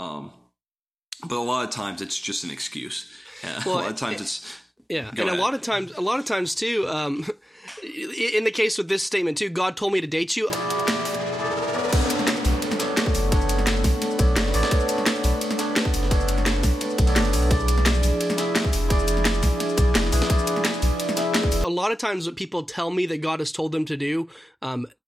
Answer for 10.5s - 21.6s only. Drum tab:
CC |----------------|x---------------|----------------|----------------|
RD |x-x-x-x---------|x-x-xxx-x-x-x-x-|x-x-x-x-x-x-x--x|x-x-xxx-x-x-x-x-|
HH |x-xxx-ox--------|x-x-x-o-x-x-x-o-|x-x-x-o-x-x-x-o-|x-x-x-o-x-x-x-o-|
SH |----------------|-xx--xx--xx---x-|-xx--xx--xx---x-|-xx--xx--xx---x-|
SD |----o-----------|---oo----oo-o---|---oo-o-o---oo-o|---oo----oo-o--o|
BD |o-----o---------|o------------o--|o-----o---o-----|o------------o--|

CC |----------------|----------------|----------------|----------------|
RD |x-x-x-x-x-xx-x-x|x-x-xxx-x-x-x-x-|x-x-x-x-x-x-x--x|x-x-xxx-x-x-x-x-|
HH |x-x-x-o-x-x-x-o-|x-x-x-o-x-x-x-o-|x-x-x-o-x-x-x-o-|x-x-x-o-x-x-x-o-|
SH |-xx--xx--xx---x-|-xx--xx--xx---x-|-xx--xx--xx---x-|-xx--xx--xx---x-|
SD |---oo-o-o---o---|---oo----oo-o---|---oo-o-o---oo-o|---oo----oo-o--o|
BD |o-----o---o-----|o------------o--|o-----o---o-----|o------------o--|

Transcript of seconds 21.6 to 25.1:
A lot of times, what people tell me that God has told them to do, um,